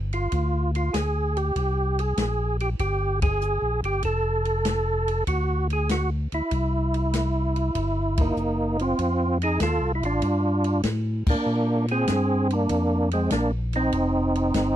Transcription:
Already playing: G1
0.13 F4, ride
0.32 D2, kick, ride
0.75 F4, ride
0.93 D2 G#4, snare, hi-hat pedal, ride
1.37 G4, ride
1.56 C2, kick, ride
1.99 G#4, ride
2.17 A#1, snare, hi-hat pedal, ride
2.60 G4, ride
2.79 G1 G4, kick, ride
3.22 G#4, kick, ride
3.41 hi-hat pedal
3.62 A#1
3.83 G1 G4, ride
4.03 F1 A4, kick, ride
4.45 ride
4.65 snare, hi-hat pedal, ride
5.08 ride
5.27 D2 F#4, kick, ride
5.70 G#4, ride
5.89 F#4, snare, hi-hat pedal, ride
6.32 D2 E4, ride
6.51 C2, kick, ride
6.94 ride
7.13 snare, hi-hat pedal, ride
7.56 ride
7.75 G1, kick, ride
8.17 A#3 D#4, kick, ride
8.37 F#1, hi-hat pedal
8.79 C4 F4, ride
8.99 F2, kick, ride
9.42 D#4 G#4, ride
9.60 D#2 F4 A4, kick, snare, hi-hat pedal, ride
9.81 C2
9.95 E4
10.02 A1 F4, ride
10.06 D4
10.22 G2, kick, ride
10.64 ride
10.83 A2, kick, snare, hi-hat pedal, ride
11.26 A2 A#3 D4, kick, crash
11.46 A#2
11.88 C4 G#4, ride
12.07 G2, kick, snare, hi-hat pedal, ride
12.50 A#3 D4, ride
12.69 F2, kick, ride
13.11 G#3 C4, ride
13.30 A#1 A#3 D4, kick, snare, hi-hat pedal, ride
13.73 C4 D#4, ride
13.92 F1, kick, ride
14.35 ride
14.54 G1, kick, snare, hi-hat pedal, ride

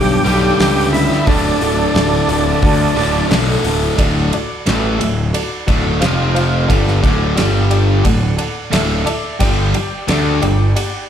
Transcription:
Already playing: B1 G2 D3 G3 B3 D4 G4 A4
0.24 B1 G2 D3 G3 B3 D4 G4, open hi-hat
0.58 C#2 G2 D3 G3 B3 D4 G4, snare, open hi-hat
0.92 G3 B3 D4 E4 G4, open hi-hat
1.12 snare
1.25 D1 D2 A2 D3 A3 D4 F#4 A4, kick, open hi-hat
1.60 D1 A3 D4 F#4 A4, open hi-hat
1.94 D1 A3 D4 F#4 A4, snare, open hi-hat
2.28 D1 A3 D4 F#4 A4, open hi-hat
2.62 D2 A3 D4 F#4 A4, kick, open hi-hat
2.94 D1 D2 A2 D3 A3 D4 F#4 A4, open hi-hat
3.28 B1 D2 A2 D3 A3 D4 F#4 A4, snare, open hi-hat
3.64 D1 A3 D4 F#4 A4, open hi-hat
3.97 D1 D2 A2 D3 F#4 A4 D5, kick, ride
4.32 F#4 A4 D5, muted distorted electric guitar stroke, muted picked electric bass stroke, ride
4.66 A1 A2 E3 A3 F#4 A4 D5, snare, ride
4.99 D1 D2 A2 F#4 A4 E5, ride
5.33 F#4 A4 D5, ride
5.66 D1 D2 A2 D3 F#4 A4 D5, kick, ride
6.00 F1 F2 C3 F3 F4 C5 F5, snare, ride
6.34 F4 C5 F5, ride
6.67 G1 G2 D3 G3 A4 D5 F#5, kick, ride
6.87 snare
7.01 D1 D2 A2 D3 A4 D5 F#5, kick, ride
7.36 G1 G2 D3 G3 G4 D5 G5, snare, ride
7.70 G4 D5 G5, ride
8.04 D1 D2 A2 A4 D5 F#5, kick, ride
8.37 A4 D5 F#5, ride
8.71 D1 D2 A2 D3 A4 D5 E5, snare, ride
9.05 A4 D5 E5, muted distorted electric guitar stroke, muted picked electric bass stroke, ride
9.39 G1 G2 D3 G3 G4 D5 G5, kick, ride
9.74 G4 D5 G5, muted distorted electric guitar stroke, muted picked electric bass stroke, ride
10.08 D2 D3 A3 D4 G4 D5 E5, snare, ride
10.41 G1 G2 D3 G4 D5 G5, ride
10.75 G4 D5 F#5, ride

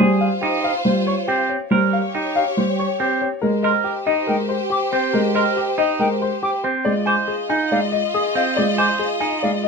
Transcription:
0.00 G3 F4 G#4 C5
0.21 F5
0.41 D#4 G4
0.64 F5
0.85 G3 C5
1.07 C#5 C#6
1.28 C4 G4
1.49 C#5
1.71 G3 G4 A#4 C5 C#5
1.93 F5
2.15 D#4 G4
2.35 F5
2.57 G3 C5
2.78 C#5 C#6
3.00 C4 G4
3.21 C#5
3.42 G#3 G4 A#4 C5
3.63 A#4 D#5 C6
3.84 G4
4.06 D#4 D#5
4.27 G#3 A#4 G5
4.49 C5
4.70 G4 D6
4.92 C4 C5
5.13 G#3 A#4
5.35 A#4 D#5 C6
5.57 G4
5.78 D#4 D#5
5.99 G#3 A#4 G5
6.22 C5
6.43 G4 D6
6.64 C4 C5
6.85 G#3 F4 D5 D#5
7.06 C5 G#5 D6
7.28 G#4
7.49 D#4 G#5
7.71 G#3 D5 F5
7.92 D#5
8.14 G#4 D#6
8.35 C4 D#5 F5
8.57 G#3 D5
8.78 C5 G#5 D6
8.99 G#4
9.20 D#4 G#5
9.43 G#3 D5 F5
9.64 D#5

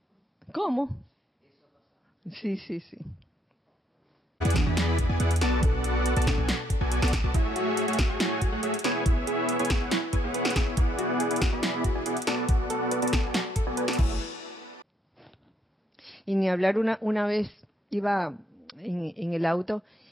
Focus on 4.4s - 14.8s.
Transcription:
Already playing: E3 D4 F#4 G#4
4.45 E2 B3 E4 G#4 D5 F#5, closed hi-hat
4.50 E3, closed hi-hat
4.55 D4 F#4 G#4, kick, snare, closed hi-hat
4.66 E2 B3 E4 G#4 D5 B5
4.77 snare, closed hi-hat
4.98 kick, closed hi-hat
5.09 E2 B3 E4 G#4 D5 G#5
5.20 E2 B3 E4 G#4 D5 F#5, closed hi-hat
5.31 closed hi-hat
5.36 closed hi-hat
5.41 B1 B3 F#4 A4 D5 A5, snare, closed hi-hat
5.61 B1 B2 B3 D4 F#4 A4 D5 F#5, kick, closed hi-hat
5.65 A4
5.84 closed hi-hat
6.06 closed hi-hat
6.16 B1 B3 F#4 A4 D5 A5, closed hi-hat
6.22 B2, closed hi-hat
6.27 B3 D4 A4, kick, snare, closed hi-hat
6.38 B1 B3 F#4 A4 D5 G#5
6.49 snare, closed hi-hat
6.70 kick, closed hi-hat
6.81 B1 B3 F#4 A4 D5 G#5
6.92 closed hi-hat
7.02 B1 B3 F#4 A4 D5 A5, snare, closed hi-hat
7.08 closed hi-hat
7.13 kick, snare, closed hi-hat
7.24 B1 B3 F#4 A4 D5 A5
7.34 A3 E4 F#4 G#4 C#5 E5, kick, closed hi-hat
7.56 F#4, closed hi-hat
7.77 G#4, closed hi-hat
7.88 A3 F#4 G#4 C#5 E5, closed hi-hat
7.93 closed hi-hat
7.99 F#4, kick, snare, closed hi-hat
8.10 A3 F#4 G#4 C#5 G#5
8.20 E4, snare, closed hi-hat
8.41 F#4, kick, closed hi-hat
8.52 A3 F#4 G#4 C#5 F#5
8.63 A3 F#4 G#4 C#5 E5, closed hi-hat
8.74 closed hi-hat
8.79 closed hi-hat
8.84 B3 E4 G#4 C#5 G#5, snare, closed hi-hat
9.06 B3 E4 C#5, kick, closed hi-hat
9.27 G#4, closed hi-hat
9.49 B4, closed hi-hat
9.59 B3 E4 G#4 C#5 G#5, closed hi-hat
9.65 closed hi-hat
9.70 G#4, kick, snare, closed hi-hat
9.81 B3 E4 G#4 C#5 F#5
9.91 E4, snare, closed hi-hat
10.13 B3 E4 G#4 C#5 G#5, kick, closed hi-hat
10.24 B3 E4 G#4 C#5 F#5
10.34 B4, closed hi-hat
10.45 snare, closed hi-hat
10.50 closed hi-hat
10.56 B3 E4 G#4 E5, kick, snare, closed hi-hat
10.77 B3 E4 G#4 D5 F#5, kick, closed hi-hat
10.99 F#4, closed hi-hat
11.20 G#4, closed hi-hat
11.31 B3 E4 G#4 D5 F#5, closed hi-hat
11.36 closed hi-hat
11.41 F#4, kick, snare, closed hi-hat
11.52 B3 E4 G#4 D5 B5
11.63 E4, snare, closed hi-hat
11.84 F#4, kick, closed hi-hat
11.95 B3 E4 G#4 D5 G#5
12.06 B3 E4 G#4 D5 F#5, closed hi-hat
12.17 closed hi-hat
12.22 closed hi-hat
12.27 B3 F#4 A4 D5 A5, snare, closed hi-hat
12.49 B3 F#4 A4 F#5, kick, closed hi-hat
12.70 A4, closed hi-hat
12.91 B4, closed hi-hat
13.02 B3 F#4 A4 D5 A5, closed hi-hat
13.08 closed hi-hat
13.13 A4, kick, snare, closed hi-hat
13.24 B3 F#4 A4 D5 G#5
13.34 F#4, snare, closed hi-hat
13.56 A4, kick, closed hi-hat
13.67 B3 F#4 A4 D5 G#5
13.77 B4, closed hi-hat
13.88 B3 F#4 A4 D5 A5, snare, closed hi-hat
13.93 closed hi-hat
13.99 F#1 A3 E4 F#4 G#4 C#5 E5, kick, crash

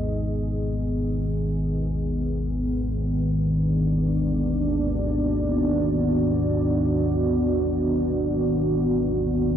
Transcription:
Already playing: G#1 D#2 B3 D#4 G#4 D#5
3.30 D4
3.44 D5
4.54 F#4

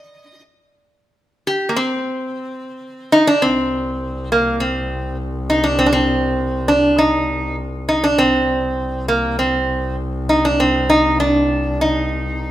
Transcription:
Already playing: D#5
1.47 G4
1.69 A#3
1.76 C4
3.12 D#4
3.27 D4
3.42 C2 C4
4.32 A#3
4.60 C4
5.50 D#4
5.64 D4
5.79 C4
5.86 D4
5.93 C4
6.68 D4
6.98 D#4
7.89 D#4
8.04 D4
8.18 C2 C4
9.08 A#3
9.39 C4
10.29 D#4
10.45 D4
10.60 C4
10.90 D#4
11.20 D4
11.81 D#4

